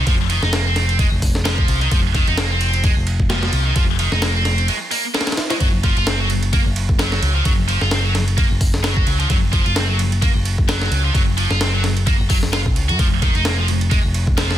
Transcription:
0.07 F1 F3, kick, ride
0.30 D#3, ride
0.43 F1 D#4, snare
0.53 A#3, snare, ride
0.66 C4
0.76 snare, ride
0.89 ride
0.99 G#3, kick, ride
1.12 F1
1.22 kick, open hi-hat
1.35 snare
1.45 F3, snare, ride
1.58 kick
1.68 C2, ride
1.81 D#3, ride
1.91 F1 F3, kick, ride
2.15 D#3, kick, ride
2.27 F1 D#4, ride
2.37 A#3, snare, ride
2.51 C4
2.61 ride
2.73 ride
2.84 G#3, kick, ride
2.97 F1
3.07 ride
3.20 kick
3.30 F3, snare, ride
3.43 snare
3.53 C2, ride
3.66 D#3
3.76 F1 F3, kick, ride
3.99 D#3, ride
4.12 F1 D#4, snare
4.22 A#3, snare, ride
4.35 C4
4.45 snare, ride
4.58 ride
4.68 G#3, ride
4.91 A#3, open hi-hat
5.14 A#3, snare, ride
5.21 snare, ride
5.27 snare, ride
5.32 snare, ride
5.37 snare, ride
5.50 G#3, snare, ride
5.60 F#1 F#3, kick, ride
5.84 F3, kick, ride
5.97 F#1 F4, ride
6.07 C4, snare, ride
6.20 F#3
6.30 ride
6.43 ride
6.53 A#3, kick, ride
6.66 F#1
6.76 ride
6.89 kick
6.99 F#3, snare, ride
7.12 snare
7.22 C#2, ride
7.35 F3
7.45 F#1 F#3, kick, ride
7.68 F3, ride
7.81 F#1 F4, snare
7.91 C4, snare, ride
8.04 F#3
8.15 snare, ride
8.28 ride
8.37 A#3, kick, ride
8.51 F#1
8.61 kick, open hi-hat
8.74 snare
8.83 F#3, snare, ride
8.97 kick
9.07 C#2, ride
9.20 F3, ride
9.30 F#1 F#3, kick, ride
9.53 F3, kick, ride
9.66 F#1 F4, ride
9.76 C4, snare, ride
9.89 F#3
9.99 ride
10.12 ride
10.22 A#3, kick, ride
10.35 F#1
10.45 ride
10.58 kick
10.68 F#3, snare, ride
10.81 snare
10.91 C#2, ride
11.04 F3
11.14 F#1 F#3, kick, ride
11.37 F3, ride
11.50 F#1 F4, snare
11.61 C4, snare, ride
11.73 F#3
11.84 snare, ride
11.97 ride
12.07 A#3, kick, ride
12.19 F#1
12.30 F#3, kick, open hi-hat
12.43 snare
12.53 F4, snare, ride
12.66 A#1, kick
12.76 C#2, ride
12.89 F#2 F#4, ride
12.99 F1 F3, kick, ride
13.22 D#3, kick, ride
13.35 F1 D#4, ride
13.45 A#3, snare, ride
13.58 F3
13.68 ride
13.81 ride
13.91 G#3, kick, ride
14.04 F1
14.14 ride
14.27 kick
14.37 F3, snare, ride
14.51 snare

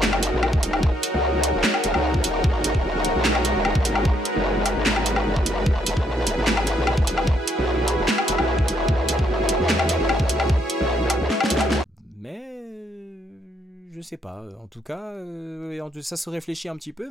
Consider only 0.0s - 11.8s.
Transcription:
Already playing: F#1 D#4 F#4 G#4 A#4 C#5 F#5 A#5
0.03 snare, clap
0.13 low woodblock
0.23 closed hi-hat
0.33 A#1
0.43 low woodblock
0.53 D#1, kick
0.63 closed hi-hat
0.73 low woodblock
0.83 kick
1.03 closed hi-hat
1.14 C#2
1.43 closed hi-hat
1.54 D#1
1.64 snare, clap
1.74 low woodblock
1.84 D#1, closed hi-hat
1.94 C#2, low woodblock
2.14 kick
2.24 D#1, closed hi-hat
2.44 G#1 G#3 B4, kick
2.64 G#1, closed hi-hat
2.75 D#1, kick
3.05 closed hi-hat
3.15 B1
3.25 snare, clap
3.35 low woodblock
3.45 closed hi-hat
3.55 D#1
3.65 low woodblock
3.75 G#1, kick
3.85 closed hi-hat
3.95 low woodblock
4.05 kick
4.25 closed hi-hat
4.36 F#1
4.66 closed hi-hat, low woodblock
4.76 G#1
4.86 G#1, snare, clap
4.96 low woodblock
5.06 closed hi-hat
5.16 low woodblock
5.26 F#1
5.36 kick
5.46 closed hi-hat
5.66 E1 E4 F#4 G#4, kick
5.86 E1, closed hi-hat
5.97 B1, kick
6.10 B4
6.27 G#5, closed hi-hat
6.37 G#1
6.47 snare, clap
6.57 low woodblock
6.64 E5, closed hi-hat
6.77 B1
6.87 low woodblock
6.97 E1, kick
7.07 closed hi-hat
7.18 low woodblock
7.27 kick
7.47 closed hi-hat
7.58 B1
7.88 closed hi-hat
7.98 E1
8.08 snare, clap
8.18 low woodblock
8.28 E1, closed hi-hat
8.38 B1, low woodblock
8.59 kick
8.68 E1, closed hi-hat
8.88 C#2 C#5, kick
9.09 C#2, closed hi-hat
9.19 G#1, kick
9.49 closed hi-hat
9.59 E2
9.69 snare, clap
9.79 low woodblock
9.89 closed hi-hat
9.99 G#1
10.09 low woodblock
10.20 C#2, kick
10.29 closed hi-hat
10.40 low woodblock
10.50 kick
10.70 closed hi-hat
10.80 B1
11.10 closed hi-hat, low woodblock
11.20 C#2
11.30 snare
11.40 snare, low woodblock
11.50 C#2, closed hi-hat
11.57 snare, closed hi-hat, low woodblock
11.70 snare

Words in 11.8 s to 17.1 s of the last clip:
mais je sais pas. En tout cas, euh, ça se réfléchit un petit peu.